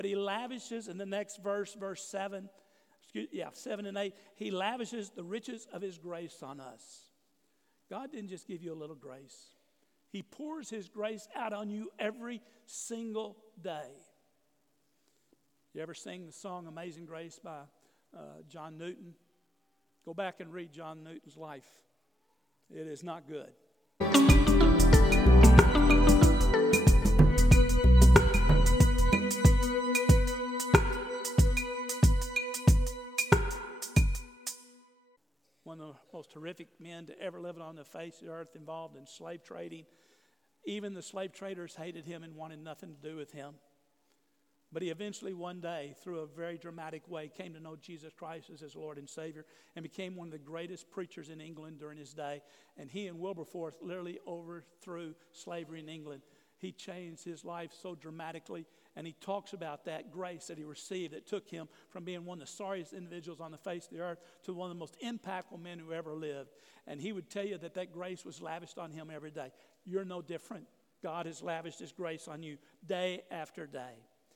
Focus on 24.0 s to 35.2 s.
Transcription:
Already playing: E3 G3 A3 D4 G4 C#5 B5
24.14 C#4, open hi-hat, shaker
24.28 E1 E3 G3 B3 D4 G4 B4, kick, open hi-hat, claves, shaker
24.47 D4, open hi-hat, high conga, shaker
24.61 E4, high bongo
24.79 E1, open hi-hat, shaker
24.93 A4, kick, open hi-hat, shaker
25.12 open hi-hat, claves, shaker
25.25 B1, high bongo
25.43 A3, open hi-hat, high bongo, shaker
25.58 kick, cross-stick, open hi-hat, shaker
25.75 E1 D4, shaker
25.90 D4, claves
26.07 D4, open hi-hat, high conga, shaker
26.21 E4, kick, open hi-hat, shaker
26.40 E1, open hi-hat, shaker
26.54 A4
26.73 open hi-hat, high bongo, high conga, claves, shaker
26.87 E1, kick, open hi-hat, shaker
27.05 open hi-hat, high conga, shaker
27.19 high bongo, low conga
27.37 E1, open hi-hat, shaker
27.51 kick, open hi-hat, claves, shaker
27.69 open hi-hat, shaker
27.84 B1, high bongo
28.01 open hi-hat, high bongo, high conga, shaker
28.16 kick, cross-stick, open hi-hat, shaker
28.33 E1, open hi-hat, high conga, claves, shaker
28.49 low conga
28.66 open hi-hat, shaker
28.80 kick, open hi-hat, shaker
28.98 E1, open hi-hat, shaker
29.12 high bongo, high conga, claves
29.31 open hi-hat, shaker
29.45 kick, open hi-hat, shaker
29.63 open hi-hat, shaker
29.95 open hi-hat, claves, shaker
30.09 kick, open hi-hat, shaker
30.27 open hi-hat, shaker
30.60 open hi-hat, shaker
30.74 kick, cross-stick, open hi-hat, claves, shaker
30.93 shaker
31.25 open hi-hat, shaker
31.38 kick, open hi-hat, shaker
31.57 open hi-hat, claves, shaker
31.89 open hi-hat, shaker
32.03 kick, open hi-hat, shaker
32.22 open hi-hat, shaker
32.36 claves
32.54 open hi-hat, shaker
32.68 kick, open hi-hat, shaker
32.87 open hi-hat, shaker
33.18 open hi-hat, claves, shaker
33.32 kick, cross-stick, open hi-hat, shaker
33.51 open hi-hat, shaker
33.82 open hi-hat, shaker
33.96 kick, open hi-hat, claves, shaker
34.15 open hi-hat, shaker
34.47 open hi-hat, shaker

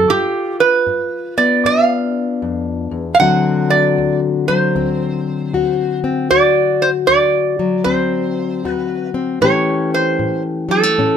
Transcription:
Already playing: A4
0.10 G2 F4 G4
0.60 B4
0.86 G2
1.38 B3 D5
1.65 G2 D4 F5
2.42 F2
2.91 E2
3.15 F5
3.19 D2 D3 F#3 C4 F#4 F#5
3.70 D5
3.98 D2
4.48 F#3 C5
4.75 D2 C4
5.53 D2 F#4
6.04 C4
6.31 D2 F#4 D5
6.82 C5
7.07 D2 D5
7.59 F#3
7.84 D2 C4 C5
8.65 D2 F#4 B4
9.14 C4
9.41 A2 E3 A3 C#4 G4 C#5
9.94 C5
10.19 A2
10.69 F#3 A4
10.83 A3
10.98 A2 C#4

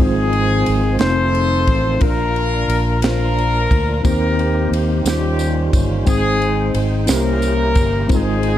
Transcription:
Already playing: G#2 G#3 C4 D#4
0.00 G#1 D#3 F3 G#3 C4 D#4 F4 G#4 C5
0.06 F4
0.33 ride
0.66 G#1, ride
0.98 F1 D#3 F3 A3 C4 D#4 F4 A4 C5, snare, ride
1.02 G#3
1.07 A3 C5
1.35 ride
1.67 A1, kick, ride
2.00 A#1 A#2 A#3 D4 F4 A#4, kick, ride
2.36 ride
2.68 A#1, ride
3.02 D4 F4 A#4 C5, snare, ride
3.38 ride
3.71 D2, kick, ride
4.03 D#2 D#3 A#3 C4 D#4 G4 A#4 C5, kick, ride, tambourine
4.39 ride
4.71 D#2, ride
5.05 D#2 D#3 G3 A#3 C#4 D#4 F4 G4 C5, snare, ride, tambourine
5.39 ride, tambourine
5.73 G1, kick, ride, tambourine
6.05 G#1 G#2 G#3 C4 D#4 G#4 C5 G5, kick, ride, tambourine
6.09 C4
6.42 ride
6.74 G#1, ride
7.06 C2 C3 A#3 C#4 E4 G4 C5, snare, ride, tambourine
7.11 C#4 E4 A#4
7.42 ride, tambourine
7.75 G1, kick, ride, tambourine
8.08 G#1 G#2 G3 C4 D#4 F4 C5, kick, ride
8.12 G#3 C4 D#4 F4 G#4 C5, tambourine
8.43 ride

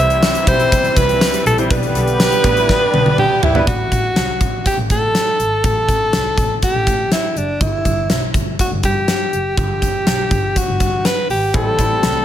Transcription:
Already playing: C3 E3 G3 C4 E4 C5
0.00 C2 E5
0.10 closed hi-hat
0.23 snare, tambourine
0.35 closed hi-hat
0.47 B1 G3 C4 E4 C5 E5, kick, closed hi-hat
0.60 closed hi-hat
0.72 kick, closed hi-hat
0.84 closed hi-hat
0.96 C2 B4, kick, closed hi-hat
1.09 closed hi-hat
1.21 snare, tambourine
1.34 closed hi-hat
1.46 A#1 A4, closed hi-hat
1.58 G3 C4 E4 C5, closed hi-hat
1.70 B1 D3 G3 B3 D4 G4 B4, kick, closed hi-hat
1.83 closed hi-hat
1.95 B1, closed hi-hat
2.07 closed hi-hat
2.20 G4, snare, tambourine
2.32 closed hi-hat
2.44 A1 G3 B3 D4 B4, kick, closed hi-hat
2.56 E4, closed hi-hat
2.69 D4, kick, snare
2.94 B1, high tom
3.06 D4, high tom
3.18 G4, mid tom
3.43 G#1 E4, floor tom
3.54 G3 B3 D4 B4, floor tom
3.67 A1 F#4, kick, closed hi-hat
3.92 A1, kick, closed hi-hat
4.16 C2, snare, closed hi-hat
4.41 A1, kick, closed hi-hat
4.66 G4, kick, closed hi-hat
4.78 A1
4.90 A2 A4, kick, closed hi-hat
5.15 snare, closed hi-hat
5.39 G#1, closed hi-hat
5.64 A1 A4, kick, closed hi-hat
5.88 A1, kick, closed hi-hat
6.13 C2, snare, closed hi-hat
6.37 A1, kick, closed hi-hat
6.62 G4, kick, closed hi-hat
6.75 A1
6.87 A2, kick, closed hi-hat
7.12 E4, snare, closed hi-hat
7.36 F#1 D4, closed hi-hat
7.61 G1 E4, kick, closed hi-hat
7.85 G1, kick, closed hi-hat
8.10 B1, snare, closed hi-hat
8.34 G1, kick, closed hi-hat
8.59 F#4, kick, closed hi-hat
8.71 G1
8.83 G2 G4, kick, closed hi-hat
9.08 snare, closed hi-hat
9.33 F#1, closed hi-hat
9.57 G1 G4, kick, closed hi-hat
9.82 G1, kick, closed hi-hat
10.07 B1, snare, closed hi-hat
10.31 G1, kick, closed hi-hat
10.56 F#4, kick, closed hi-hat
10.68 G1
10.80 G2, kick, closed hi-hat
11.05 B4, snare, closed hi-hat
11.30 G#1 G4, open hi-hat
11.53 A1 E3 G3 A3 C4 E4 G4 A4, kick, closed hi-hat
11.78 A1 G3 C4 E4 A4, kick, closed hi-hat
12.03 C2, snare, closed hi-hat

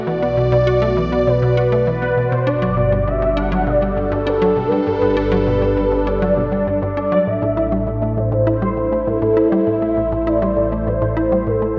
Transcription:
Already playing: B2 F#4 D5
0.07 B1 E3 D5
0.22 B3
0.37 B2
0.52 B2
0.67 F#4
0.82 A3
0.97 E3
1.12 B3
1.27 B2 B4
1.42 B2
1.57 F#4
1.72 A3
1.87 E3 B4
2.02 B3
2.17 B2
2.28 C5
2.32 B2
2.47 G1 G3 D4 D5
2.62 F#3
2.77 B2
2.85 D4
2.92 G3
3.07 G2 E5
3.15 A4
3.22 G2
3.37 D4 F#5
3.52 F#3
3.67 B2 D5
3.82 G3
3.97 G2
4.12 G2
4.27 D4 A4
4.42 F#3
4.57 B2
4.68 B4
4.72 G3
4.87 G1 G2 B4
5.02 G2
5.17 D4
5.32 F#3
5.47 B2
5.62 G3
5.77 G2
5.92 G2
6.07 D4 D5
6.22 F#3
6.37 B2
6.52 G3
6.67 G2
6.82 G2
6.97 D4 D5
7.12 F#3
7.27 A1 A2 A3 E5
7.42 A2
7.57 E4
7.72 G3
7.87 A2 E4
8.02 A3
8.17 A2 C5
8.32 A2
8.44 E4 C5
8.62 G3
8.77 A2
8.92 A3
9.07 A2 A4
9.22 A2
9.37 E4
9.48 E5
9.52 G3
9.67 A1 A2
9.82 A3
9.97 A2
10.12 A2
10.27 E4 D5
10.42 G3
10.57 A2
10.72 A3
10.87 A2 C5
11.02 A2
11.17 E4
11.32 G3
11.47 A2 A4
11.62 A3

